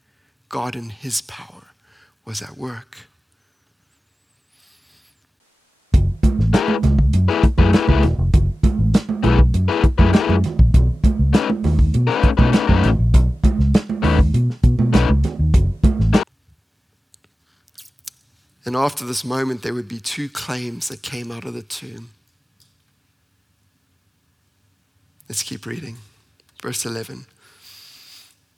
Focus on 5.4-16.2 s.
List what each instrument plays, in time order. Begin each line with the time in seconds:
5.94 fingered electric bass F#1, kick, closed hi-hat, low conga
6.23 kick, closed hi-hat, muted conga, high conga
6.39 fingered electric bass A1, snare
6.53 overdriven electric guitar A3 E4 G#4 B4, snare, closed hi-hat, muted conga
6.68 high conga
6.83 fingered electric bass C#2, snare, closed hi-hat, muted conga, high conga, low conga
6.99 kick
7.13 fingered electric bass F#2, closed hi-hat, muted conga
7.28 overdriven electric guitar A3 E4 G#4 B4, snare
7.43 muted fingered electric bass stroke, kick, closed hi-hat, muted conga
7.58 fingered electric bass F#2, overdriven electric guitar A3 E4 G#4 B4, kick, high conga
7.73 overdriven electric guitar A3 E4 G#4 B4, snare, closed hi-hat, muted conga
7.87 fingered electric bass C#2, overdriven electric guitar A3 E4 G#4 B4, kick, high conga
8.03 fingered electric bass E1, snare, closed hi-hat, muted conga, low conga
8.18 fingered electric bass F1
8.34 fingered electric bass F#1, kick, closed hi-hat, muted conga, low conga
8.63 kick, closed hi-hat, muted conga, high conga
8.79 fingered electric bass A1
8.94 snare, closed hi-hat, muted conga
9.09 high conga
9.23 fingered electric bass B1, overdriven electric guitar A3 E4 G#4 B4, closed hi-hat, muted conga, high conga, low conga
9.39 kick
9.54 fingered electric bass F#2, closed hi-hat, muted conga
9.68 overdriven electric guitar A3 E4 G#4 B4, snare
9.84 muted fingered electric bass stroke, kick, closed hi-hat, muted conga
9.98 fingered electric bass F#2, overdriven electric guitar A3 E4 G#4 B4, kick, high conga
10.13 overdriven electric guitar A3 E4 G#4 B4, snare, closed hi-hat, muted conga
10.29 fingered electric bass F#2, high conga
10.44 snare, closed hi-hat, low conga
10.59 fingered electric bass A#1, kick
10.74 fingered electric bass B1, kick, closed hi-hat, muted conga, low conga
11.04 kick, closed hi-hat, high conga
11.19 fingered electric bass C#2
11.33 overdriven electric guitar A3 C#4 D#4 B4, snare, closed hi-hat, muted conga
11.50 high conga
11.64 fingered electric bass D#2, snare, open hi-hat, muted conga, high conga, low conga
11.79 kick
11.94 fingered electric bass B2, closed hi-hat, muted conga
12.07 overdriven electric guitar A3 C#4 D#4 B4, snare
12.23 muted fingered electric bass stroke, kick, closed hi-hat, muted conga
12.37 fingered electric bass B2, overdriven electric guitar A3 C#4 D#4 B4, kick, high conga
12.52 overdriven electric guitar A3 C#4 D#4 B4, snare, closed hi-hat
12.67 fingered electric bass F#2, overdriven electric guitar A3 C#4 D#4 B4, kick, high conga
12.84 fingered electric bass A1, snare, closed hi-hat, muted conga, low conga
12.99 fingered electric bass A#1
13.14 fingered electric bass B1, kick, closed hi-hat, low conga
13.44 kick, closed hi-hat, muted conga, high conga
13.59 fingered electric bass C#2, snare
13.74 snare, closed hi-hat, muted conga
13.89 high conga
14.02 fingered electric bass D#2, overdriven electric guitar A3 C#4 D#4 B4, open hi-hat, muted conga, high conga, low conga
14.19 kick
14.34 fingered electric bass B2, closed hi-hat, muted conga
14.50 snare
14.63 fingered electric bass B2, kick, closed hi-hat
14.79 fingered electric bass B2, high conga
14.93 fingered electric bass B1, overdriven electric guitar A3 C#4 D#4 B4, snare, closed hi-hat, muted conga
15.09 fingered electric bass C#2, high conga
15.24 snare, closed hi-hat, low conga
15.39 fingered electric bass D#2
15.54 fingered electric bass F#1, kick, closed hi-hat, low conga
15.84 kick, closed hi-hat, muted conga, high conga
15.99 fingered electric bass A1, snare
16.13 overdriven electric guitar A3 E4 G#4 B4, snare, closed hi-hat, muted conga